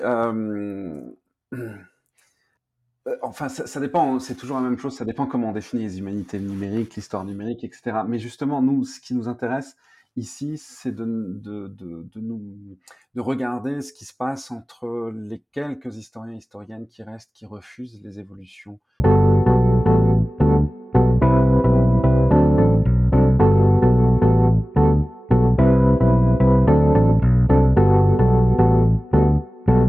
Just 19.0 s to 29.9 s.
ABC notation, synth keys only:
X:1
M:4/4
L:1/16
Q:"Swing 16ths" 1/4=110
K:G
V:1 name="Synth keys"
[G,B,FA]3 [G,B,FA]3 [G,B,FA]2 z2 [G,B,FA] z3 [G,B,FA] z | [G,CEB]3 [G,CEB]3 [G,CEB]2 [F,CDA]2 [F,CDA] z3 [F,CDA] z | [G,B,FA]3 [G,B,FA]3 [G,B,FA]2 z2 [G,B,FA] z3 [G,B,FA] z | [G,CEB]3 [G,CEB]3 [G,CEB]2 [F,CDA]2 [F,CDA] z3 [F,CDA] z |
[G,B,FA]3 [G,B,FA]3 [G,B,FA]2 z2 [G,B,FA] z3 [G,B,FA] z |]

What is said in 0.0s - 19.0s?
Euh, Euh, enfin, ça, ça dépend, c'est toujours la même chose, ça dépend comment on définit les humanités numériques, l'histoire numérique, etc. Mais justement, nous, ce qui nous intéresse ici, c'est de, de, de, de, nous, de regarder ce qui se passe entre les quelques historiens et historiennes qui restent, qui refusent les évolutions